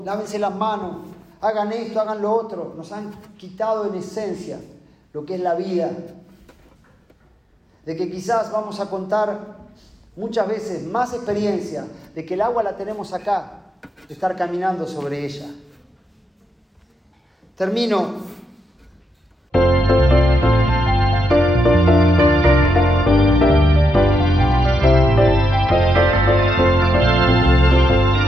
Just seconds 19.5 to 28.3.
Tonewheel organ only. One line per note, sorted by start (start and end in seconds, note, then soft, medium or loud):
19.54 21.27 A3 medium
19.54 21.27 C4 medium
19.54 21.27 F4 medium
19.54 21.26 C5 medium
21.30 23.02 F3 medium
21.30 23.02 D4 medium
21.30 23.03 F4 medium
21.30 23.03 D5 medium
23.07 23.13 A3 medium
23.07 23.93 D4 medium
23.07 23.93 G4 medium
23.07 23.50 D5 medium
23.13 23.96 A#3 medium
23.49 23.73 G5 medium
23.74 23.93 D5 medium
23.94 24.80 B3 medium
23.94 24.80 F4 medium
23.94 24.79 G4 medium
23.94 24.36 D5 medium
24.37 24.79 D5 medium
24.62 25.05 F5 medium
24.80 25.67 C4 medium
24.80 25.67 E4 medium
24.80 25.67 G4 medium
24.80 24.87 D5 medium
24.85 25.70 E5 medium
25.25 25.49 A5 medium
25.50 25.93 G5 medium
25.69 26.38 C4 medium
25.69 26.38 F4 medium
25.69 26.55 A4 medium
25.69 26.55 D#5 medium
26.39 26.81 A3 medium
26.39 26.82 C4 medium
26.39 26.84 F4 medium
26.82 27.42 F3 soft
26.82 27.42 A3 soft
26.82 27.42 C4 medium
26.82 26.91 D5 medium
27.00 27.44 F4 medium
27.00 27.42 A4 medium
27.00 27.46 C5 medium
27.43 27.68 F3 soft
27.43 27.68 A3 soft
27.43 27.68 C4 medium
27.43 28.14 F4 medium
27.43 27.71 A4 medium
27.69 27.87 G4 medium
27.88 28.15 A4 medium
28.13 28.27 D4 soft
28.13 28.27 F4 medium
28.13 28.27 A#4 medium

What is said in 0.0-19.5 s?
lávense las manos, hagan esto, hagan lo otro, nos han quitado en esencia lo que es la vida, de que quizás vamos a contar muchas veces más experiencia de que el agua la tenemos acá, de estar caminando sobre ella. Termino.